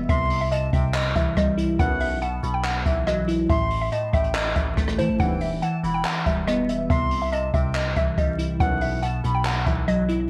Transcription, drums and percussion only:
0.09 kick loud
0.09 closed hi-hat medium
0.30 open hi-hat medium
0.52 closed hi-hat medium
0.73 kick loud
0.73 closed hi-hat medium
0.94 clap loud
0.94 closed hi-hat medium
1.15 kick medium
1.15 closed hi-hat medium
1.37 kick loud
1.37 cross-stick medium
1.37 closed hi-hat medium
1.58 closed hi-hat medium
1.79 kick loud
1.79 closed hi-hat medium
2.00 open hi-hat medium
2.22 closed hi-hat medium
2.43 closed hi-hat medium
2.64 clap loud
2.64 closed hi-hat medium
2.85 kick medium
2.85 closed hi-hat medium
3.07 cross-stick medium
3.07 closed hi-hat medium
3.28 closed hi-hat medium
3.50 kick loud
3.50 closed hi-hat medium
3.70 open hi-hat medium
3.92 closed hi-hat medium
4.13 kick loud
4.13 closed hi-hat medium
4.24 closed hi-hat soft
4.34 clap loud
4.34 closed hi-hat medium
4.56 kick medium
4.56 closed hi-hat medium
4.77 kick loud
4.77 cross-stick medium
4.77 closed hi-hat medium
4.88 cross-stick medium
4.99 closed hi-hat medium
5.20 kick loud
5.20 closed hi-hat medium
5.41 open hi-hat medium
5.62 closed hi-hat medium
5.84 closed hi-hat medium
6.05 clap loud
6.05 closed hi-hat medium
6.26 kick medium
6.26 closed hi-hat medium
6.47 cross-stick medium
6.47 closed hi-hat medium
6.69 closed hi-hat medium
6.90 kick loud
6.90 closed hi-hat medium
7.11 open hi-hat medium
7.33 closed hi-hat medium
7.54 kick loud
7.54 closed hi-hat medium
7.75 clap loud
7.75 closed hi-hat medium
7.96 kick medium
7.96 closed hi-hat medium
8.18 kick loud
8.18 closed hi-hat medium
8.39 closed hi-hat medium
8.60 kick loud
8.60 closed hi-hat medium
8.81 open hi-hat medium
9.03 closed hi-hat medium
9.24 closed hi-hat medium
9.45 clap loud
9.45 closed hi-hat medium
9.66 kick medium
9.66 closed hi-hat medium
9.88 closed hi-hat medium
10.09 closed hi-hat medium

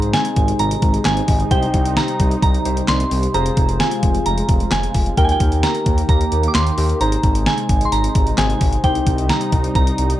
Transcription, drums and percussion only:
0.02 closed hi-hat medium
0.13 snare loud
0.13 closed hi-hat medium
0.25 closed hi-hat soft
0.36 kick medium
0.36 closed hi-hat medium
0.48 closed hi-hat medium
0.59 closed hi-hat medium
0.71 closed hi-hat medium
0.82 kick loud
0.82 closed hi-hat medium
0.94 closed hi-hat soft
1.05 snare loud
1.05 clap medium
1.05 closed hi-hat medium
1.17 closed hi-hat soft
1.28 kick medium
1.28 open hi-hat medium
1.40 closed hi-hat soft
1.51 kick loud
1.51 closed hi-hat medium
1.63 closed hi-hat medium
1.74 kick medium
1.74 closed hi-hat medium
1.85 closed hi-hat medium
1.97 snare loud
1.97 closed hi-hat medium
2.08 closed hi-hat soft
2.20 kick medium
2.20 closed hi-hat medium
2.31 closed hi-hat medium
2.42 kick loud
2.42 closed hi-hat medium
2.54 closed hi-hat medium
2.65 closed hi-hat medium
2.77 closed hi-hat soft
2.88 snare loud
2.88 clap medium
2.88 closed hi-hat medium
3.00 closed hi-hat medium
3.11 open hi-hat medium
3.23 closed hi-hat soft
3.34 closed hi-hat medium
3.46 closed hi-hat medium
3.57 kick medium
3.57 closed hi-hat medium
3.69 closed hi-hat medium
3.80 snare loud
3.80 closed hi-hat medium
3.91 closed hi-hat soft
4.03 kick medium
4.03 closed hi-hat medium
4.15 closed hi-hat medium
4.26 closed hi-hat medium
4.38 closed hi-hat medium
4.49 kick loud
4.49 closed hi-hat medium
4.60 closed hi-hat soft
4.71 snare loud
4.71 clap medium
4.71 closed hi-hat medium
4.83 closed hi-hat medium
4.94 kick medium
4.94 open hi-hat medium
5.06 closed hi-hat soft
5.17 kick loud
5.17 closed hi-hat medium
5.29 closed hi-hat medium
5.40 kick medium
5.40 closed hi-hat medium
5.52 closed hi-hat medium
5.63 snare loud
5.63 closed hi-hat medium
5.75 closed hi-hat soft
5.86 kick medium
5.86 closed hi-hat medium
5.98 closed hi-hat medium
6.09 kick loud
6.09 closed hi-hat medium
6.21 closed hi-hat medium
6.32 closed hi-hat medium
6.43 closed hi-hat soft
6.55 snare loud
6.55 clap medium
6.55 closed hi-hat medium
6.67 closed hi-hat soft
6.78 open hi-hat medium
6.89 closed hi-hat soft
7.01 closed hi-hat medium
7.12 closed hi-hat medium
7.23 kick medium
7.23 closed hi-hat medium
7.35 closed hi-hat medium
7.46 snare loud
7.46 closed hi-hat medium
7.58 closed hi-hat soft
7.69 kick medium
7.69 closed hi-hat medium
7.81 closed hi-hat medium
7.92 closed hi-hat medium
8.04 closed hi-hat medium
8.15 kick medium
8.15 closed hi-hat medium
8.27 closed hi-hat medium
8.38 snare loud
8.38 clap medium
8.38 closed hi-hat medium
8.50 closed hi-hat soft
8.61 kick medium
8.61 open hi-hat medium
8.73 closed hi-hat soft
8.84 kick loud
8.84 closed hi-hat medium
8.95 closed hi-hat medium
9.07 kick medium
9.07 closed hi-hat medium
9.18 closed hi-hat medium
9.29 snare loud
9.29 closed hi-hat medium
9.41 closed hi-hat soft
9.52 kick medium
9.52 closed hi-hat medium
9.64 closed hi-hat medium
9.75 kick loud
9.75 closed hi-hat medium
9.87 closed hi-hat medium
9.98 closed hi-hat medium
10.10 closed hi-hat soft

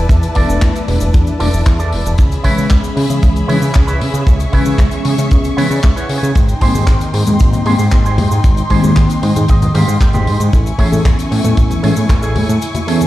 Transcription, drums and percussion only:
0.09 kick loud
0.09 closed hi-hat medium
0.09 cabasa medium
0.23 closed hi-hat soft
0.23 cabasa soft
0.35 kick medium
0.35 open hi-hat medium
0.50 cabasa medium
0.61 kick loud
0.61 clap loud
0.61 closed hi-hat medium
0.61 cabasa medium
0.76 closed hi-hat medium
0.76 cabasa medium
0.88 open hi-hat loud
1.01 closed hi-hat medium
1.01 cabasa medium
1.14 kick loud
1.14 closed hi-hat medium
1.14 cabasa medium
1.27 closed hi-hat soft
1.27 cabasa soft
1.40 open hi-hat loud
1.54 cabasa medium
1.66 kick loud
1.66 clap loud
1.66 closed hi-hat medium
1.66 cabasa medium
1.79 closed hi-hat medium
1.79 cabasa soft
1.92 open hi-hat medium
2.06 closed hi-hat soft
2.06 cabasa medium
2.18 kick loud
2.18 closed hi-hat medium
2.18 cabasa medium
2.32 closed hi-hat medium
2.32 cabasa soft
2.44 kick medium
2.44 open hi-hat loud
2.58 cabasa medium
2.70 kick loud
2.70 clap loud
2.70 closed hi-hat medium
2.70 cabasa medium
2.84 closed hi-hat medium
2.84 cabasa soft
2.97 open hi-hat loud
3.10 closed hi-hat medium
3.10 cabasa medium
3.23 kick loud
3.23 closed hi-hat medium
3.23 cabasa medium
3.36 closed hi-hat soft
3.36 cabasa soft
3.49 open hi-hat loud
3.62 cabasa medium
3.74 kick loud
3.74 clap loud
3.74 closed hi-hat medium
3.74 cabasa medium
3.88 closed hi-hat soft
3.88 cabasa soft
4.01 open hi-hat loud
4.14 closed hi-hat soft
4.14 cabasa medium
4.27 kick loud
4.27 closed hi-hat medium
4.27 cabasa medium
4.40 closed hi-hat medium
4.40 cabasa medium
4.53 kick medium
4.53 open hi-hat medium
4.65 cabasa medium
4.78 kick loud
4.78 clap loud
4.78 closed hi-hat medium
4.78 cabasa medium
4.91 closed hi-hat medium
4.91 cabasa soft
5.05 open hi-hat loud
5.18 closed hi-hat medium
5.18 cabasa medium
5.31 kick loud
5.31 closed hi-hat medium
5.31 cabasa medium
5.44 closed hi-hat soft
5.44 cabasa soft
5.58 open hi-hat loud
5.71 cabasa medium
5.83 kick loud
5.83 clap loud
5.83 closed hi-hat medium
5.83 cabasa medium
5.97 closed hi-hat medium
5.97 cabasa soft
6.09 open hi-hat loud
6.23 closed hi-hat soft
6.23 cabasa medium
6.35 kick loud
6.35 closed hi-hat medium
6.35 cabasa medium
6.48 closed hi-hat soft
6.48 cabasa soft
6.61 kick medium
6.61 open hi-hat loud
6.75 high conga medium
6.75 cabasa medium
6.87 kick loud
6.87 clap loud
6.87 closed hi-hat medium
6.87 cabasa medium
7.01 closed hi-hat medium
7.01 cabasa soft
7.14 open hi-hat loud
7.27 closed hi-hat medium
7.27 low conga medium
7.27 cabasa medium
7.39 kick loud
7.39 closed hi-hat medium
7.39 cabasa medium
7.53 closed hi-hat medium
7.53 low conga medium
7.53 cabasa medium
7.66 open hi-hat loud
7.79 cabasa medium
7.91 kick loud
7.91 clap loud
7.91 closed hi-hat medium
7.91 cabasa medium
8.05 closed hi-hat soft
8.05 cabasa soft
8.18 open hi-hat medium
8.18 high conga medium
8.31 closed hi-hat soft
8.31 cabasa medium
8.44 kick loud
8.44 closed hi-hat medium
8.44 cabasa medium
8.57 closed hi-hat medium
8.57 cabasa soft
8.70 kick medium
8.70 open hi-hat medium
8.84 high conga medium
8.84 cabasa medium
8.96 kick loud
8.96 clap loud
8.96 closed hi-hat medium
8.96 cabasa medium
9.10 closed hi-hat medium
9.10 cabasa medium
9.23 open hi-hat loud
9.36 closed hi-hat medium
9.36 low conga medium
9.36 cabasa medium
9.48 kick loud
9.48 closed hi-hat medium
9.48 cabasa medium
9.62 closed hi-hat medium
9.62 low conga medium
9.62 cabasa soft
9.75 open hi-hat loud
9.89 cabasa medium
10.01 kick loud
10.01 clap loud
10.01 closed hi-hat medium
10.01 cabasa medium
10.13 closed hi-hat soft
10.13 high conga medium
10.13 cabasa medium
10.27 open hi-hat medium
10.40 closed hi-hat soft
10.40 cabasa medium
10.53 kick loud
10.53 closed hi-hat medium
10.53 cabasa medium
10.66 closed hi-hat medium
10.66 cabasa soft
10.79 kick medium
10.79 open hi-hat loud
10.93 high conga medium
10.93 cabasa medium
11.05 kick loud
11.05 clap loud
11.05 closed hi-hat medium
11.05 cabasa medium
11.19 closed hi-hat medium
11.19 cabasa medium
11.32 open hi-hat loud
11.44 closed hi-hat medium
11.44 low conga medium
11.44 cabasa medium
11.57 kick loud
11.57 closed hi-hat medium
11.57 cabasa medium
11.70 closed hi-hat medium
11.70 low conga medium
11.70 cabasa soft
11.84 open hi-hat loud
11.96 cabasa medium
12.09 kick loud
12.09 clap loud
12.09 closed hi-hat medium
12.09 cabasa medium
12.23 closed hi-hat medium
12.23 cabasa medium
12.36 open hi-hat medium
12.36 high conga medium
12.49 closed hi-hat medium
12.49 cabasa medium
12.62 closed hi-hat medium
12.62 cabasa medium
12.75 closed hi-hat medium
12.75 high conga medium
12.75 cabasa medium
12.88 open hi-hat loud
13.01 closed hi-hat medium
13.01 high conga medium
13.01 cabasa medium

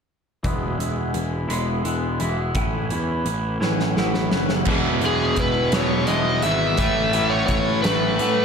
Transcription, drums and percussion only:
0.44 kick medium
0.44 closed hi-hat medium
0.80 closed hi-hat medium
1.14 closed hi-hat soft
1.50 closed hi-hat medium
1.85 closed hi-hat soft
2.20 closed hi-hat medium
2.55 kick medium
2.55 closed hi-hat medium
2.90 closed hi-hat medium
3.26 closed hi-hat medium
3.62 snare medium
3.80 snare soft
3.97 snare medium
4.14 snare soft
4.32 snare medium
4.49 snare medium
4.65 kick loud
4.65 crash medium
5.01 closed hi-hat medium
5.36 kick medium
5.36 closed hi-hat medium
5.72 snare loud
5.72 closed hi-hat medium
6.07 closed hi-hat medium
6.42 closed hi-hat medium
6.77 kick loud
6.77 closed hi-hat medium
7.13 closed hi-hat medium
7.48 kick medium
7.48 closed hi-hat medium
7.84 snare loud
7.84 closed hi-hat medium
8.19 closed hi-hat medium

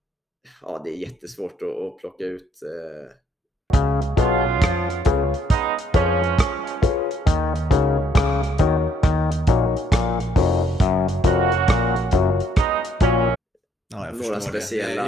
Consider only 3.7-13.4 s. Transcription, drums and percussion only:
3.73 kick loud
3.73 closed hi-hat medium
4.02 closed hi-hat soft
4.17 kick medium
4.17 closed hi-hat medium
4.62 kick loud
4.62 cross-stick loud
4.62 closed hi-hat medium
4.90 closed hi-hat soft
5.05 kick medium
5.05 closed hi-hat medium
5.34 closed hi-hat soft
5.50 kick loud
5.50 closed hi-hat medium
5.79 closed hi-hat medium
5.94 kick medium
5.94 closed hi-hat medium
6.24 closed hi-hat soft
6.39 kick loud
6.39 cross-stick loud
6.39 closed hi-hat loud
6.67 closed hi-hat soft
6.83 kick medium
6.83 closed hi-hat medium
7.11 closed hi-hat soft
7.27 kick loud
7.27 closed hi-hat loud
7.56 closed hi-hat soft
7.71 kick medium
7.71 closed hi-hat medium
8.15 kick loud
8.15 cross-stick loud
8.15 closed hi-hat medium
8.43 closed hi-hat soft
8.58 kick medium
8.58 closed hi-hat medium
9.03 kick loud
9.03 cross-stick medium
9.03 closed hi-hat medium
9.32 closed hi-hat medium
9.47 kick medium
9.47 closed hi-hat medium
9.76 closed hi-hat soft
9.92 kick loud
9.92 cross-stick loud
9.92 closed hi-hat loud
10.20 closed hi-hat soft
10.36 kick medium
10.36 open hi-hat medium
10.80 kick loud
10.80 closed hi-hat medium
11.08 closed hi-hat soft
11.24 kick medium
11.24 closed hi-hat medium
11.52 closed hi-hat soft
11.68 kick loud
11.68 cross-stick loud
11.68 closed hi-hat medium
11.96 closed hi-hat soft
12.11 kick medium
12.11 closed hi-hat medium
12.40 closed hi-hat soft
12.56 kick loud
12.56 cross-stick medium
12.56 closed hi-hat medium
12.85 closed hi-hat medium
13.01 kick loud
13.01 closed hi-hat medium

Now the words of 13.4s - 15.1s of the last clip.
Ja, Några speciella.